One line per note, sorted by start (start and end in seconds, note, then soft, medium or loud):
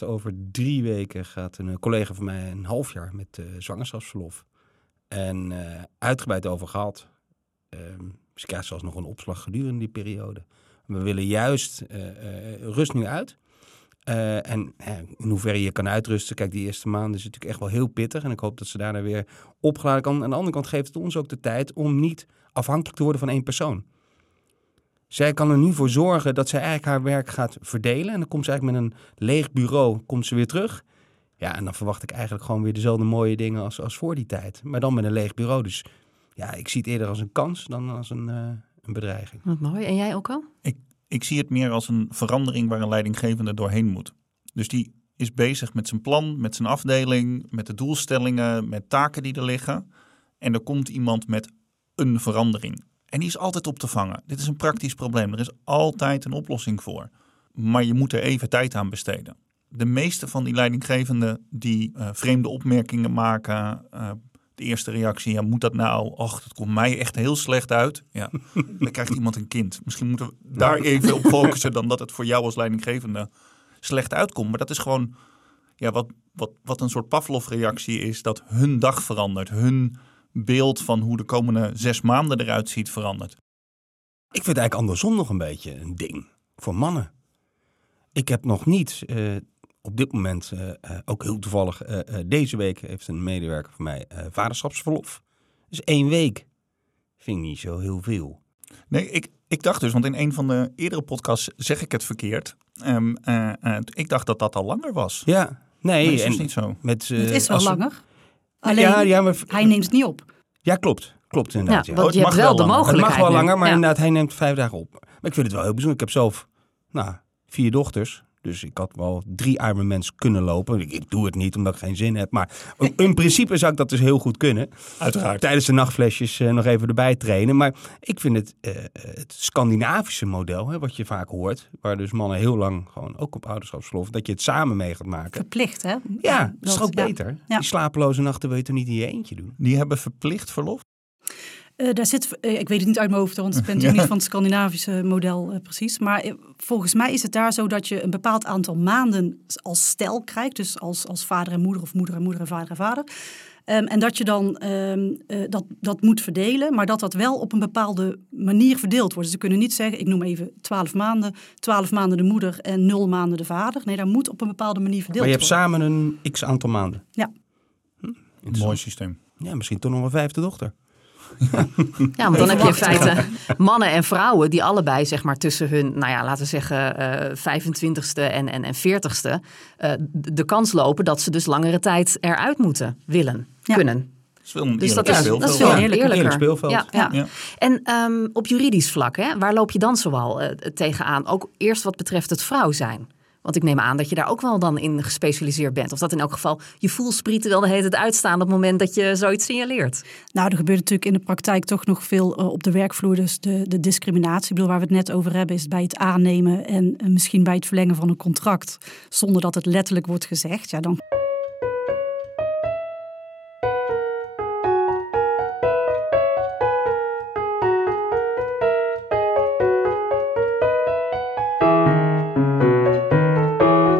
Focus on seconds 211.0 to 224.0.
211.12 211.43 C#5 medium
211.62 211.86 B4 medium
211.88 212.19 C#5 medium
212.39 212.62 D#5 medium
212.64 213.60 E5 medium
213.63 213.87 B4 medium
213.63 214.60 F#5 medium
213.89 214.20 A#4 medium
214.39 214.62 G#4 medium
214.64 214.95 F#4 medium
214.64 214.88 G#5 medium
214.88 215.12 A#5 medium
215.13 215.45 A#4 medium
215.13 215.38 G#5 medium
215.39 215.63 F#5 medium
215.63 215.94 B4 medium
215.63 215.87 E5 medium
215.88 216.12 D#5 medium
216.12 216.44 C#5 medium
216.12 216.37 E5 medium
216.37 216.62 F#5 medium
216.61 216.86 B4 medium
216.61 217.58 G#5 medium
216.86 217.17 A#4 medium
217.36 217.61 G#4 medium
217.62 217.86 F#4 medium
217.62 217.93 A#5 medium
217.87 218.11 G#4 medium
218.12 218.36 A#4 medium
218.12 218.43 F#5 medium
218.37 218.61 B4 medium
218.61 218.92 A#4 medium
218.61 218.92 E5 medium
219.11 219.42 G#4 medium
219.11 219.35 D#5 medium
219.36 219.60 C#5 medium
219.60 219.85 F#4 medium
219.60 219.91 B4 medium
219.85 220.16 G#4 medium
220.11 220.42 C#5 medium
220.36 220.60 A#4 medium
220.62 221.58 B4 medium
220.62 220.85 D#5 medium
220.87 221.10 E5 medium
221.12 221.36 F#5 medium
221.37 221.61 G#5 medium
221.61 221.85 E3 medium
221.61 222.58 G#4 medium
221.61 223.57 E5 medium
221.86 222.17 D#3 medium
222.36 222.60 C#3 medium
222.60 222.92 B2 medium
222.60 222.85 B4 medium
222.86 223.10 C#5 medium
223.11 223.42 D#3 medium
223.11 223.35 B4 medium
223.36 223.60 A4 medium
223.60 223.91 E3 medium
223.60 223.85 G#4 medium
223.60 223.99 C#5 medium
223.86 223.99 F#4 medium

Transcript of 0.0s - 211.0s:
over drie weken gaat een collega van mij een half jaar met uh, zwangerschapsverlof. En uh, uitgebreid over gehad. Ze krijgt zelfs nog een opslag gedurende die periode. We willen juist uh, rust nu uit. en in hoeverre je kan uitrusten. Kijk, die eerste maanden is natuurlijk echt wel heel pittig. En ik hoop dat ze daarna weer opgeladen kan. Aan de andere kant geeft het ons ook de tijd om niet afhankelijk te worden van één persoon. Zij kan er nu voor zorgen dat zij eigenlijk haar werk gaat verdelen. En dan komt ze eigenlijk met een leeg bureau komt ze weer terug. Ja, en dan verwacht ik eigenlijk gewoon weer dezelfde mooie dingen als, als voor die tijd. Maar dan met een leeg bureau. Dus ja, ik zie het eerder als een kans dan als een, uh, een bedreiging. Wat mooi. En jij ook al? Ik, ik zie het meer als een verandering waar een leidinggevende doorheen moet. Dus die is bezig met zijn plan, met zijn afdeling, met de doelstellingen, met taken die er liggen. En er komt iemand met een verandering. En die is altijd op te vangen. Dit is een praktisch probleem. Er is altijd een oplossing voor. Maar je moet er even tijd aan besteden de meeste van die leidinggevenden die uh, vreemde opmerkingen maken. Uh, de eerste reactie, ja, moet dat nou? Och, dat komt mij echt heel slecht uit. Ja, dan krijgt iemand een kind. Misschien moeten we daar even op focussen dan dat het voor jou als leidinggevende slecht uitkomt. Maar dat is gewoon ja, wat, wat, wat een soort Pavlov-reactie is, dat hun dag verandert. Hun beeld van hoe de komende zes maanden eruit ziet verandert. Ik vind het eigenlijk andersom nog een beetje een ding voor mannen. Ik heb nog niet uh, op dit moment, uh, ook heel toevallig, uh, deze week heeft een medewerker van mij vaderschapsverlof. Dus één week vind ik niet zo heel veel. Nee, ik, ik dacht dus, want in een van de eerdere podcasts zeg ik het verkeerd. Um, ik dacht dat dat al langer was. Ja, nee. Maar is dus niet zo. Met, het is wel langer. Alleen, ja, ja, maar, hij neemt het niet op. Ja, klopt. Klopt inderdaad. Ja, want je hebt wel de mogelijkheid. Het mag wel langer, maar inderdaad, hij neemt vijf dagen op. Maar ik vind het wel heel bijzonder. Ik heb zelf nou, vier dochters. Dus ik had wel drie Ironmans kunnen lopen. Ik, ik, doe het niet omdat ik geen zin heb. Maar in principe zou ik dat dus heel goed kunnen. Uiteraard. Tijdens de nachtflesjes uh, nog even erbij trainen. Maar ik vind het, uh, het Scandinavische model, hè, wat je vaak hoort. Waar dus mannen heel lang gewoon ook op ouderschapsverlof. Dat je het samen mee gaat maken. Verplicht hè? Ja, dat is ook beter. Ja. Die slapeloze nachten wil je toch niet in je eentje doen. Die hebben verplicht verlof? Uh, daar zit, uh, ik weet het niet uit mijn hoofd, want ik ben natuurlijk niet van het Scandinavische model uh, precies. Maar volgens mij is het daar zo dat je een bepaald aantal maanden als stel krijgt. Dus als, als vader en moeder of moeder en moeder en vader en vader. Ehm, en dat je dan ehm, eh, dat, dat moet verdelen, maar dat dat wel op een bepaalde manier verdeeld wordt. Dus ze kunnen niet zeggen, ik noem even 12 maanden, 12 maanden de moeder en 0 maanden de vader. Nee, dat moet op een bepaalde manier verdeeld Maar je hebt worden. samen een x aantal maanden. Ja. Mooi systeem. Ja, misschien toch nog een vijfde dochter. Ja, want dan heb je in feite mannen en vrouwen die allebei zeg maar tussen hun, nou ja, laten we zeggen eh 25ste en, en, en 40ste, eh, de kans lopen dat ze dus langere tijd eruit moeten, willen, Ja. kunnen. Dat is wel een Dus dat is, speelveld. dat is veel Ja. eerlijker. Eerlijk speelveld. Ja, ja. Ja. En ehm, op juridisch vlak, hè, waar loop je dan zoal eh, tegenaan? Ook eerst wat betreft het vrouw zijn. Want ik neem aan dat je daar ook wel dan in gespecialiseerd bent. Of dat in elk geval je voelsprieten wel de hele tijd uitstaan op het moment dat je zoiets signaleert. Nou, er gebeurt natuurlijk in de praktijk toch nog veel eh, op de werkvloer. Dus de, de discriminatie, ik bedoel, waar we het net over hebben, is bij het aannemen en eh, misschien bij het verlengen van een contract. Zonder dat het letterlijk wordt gezegd. Ja, dan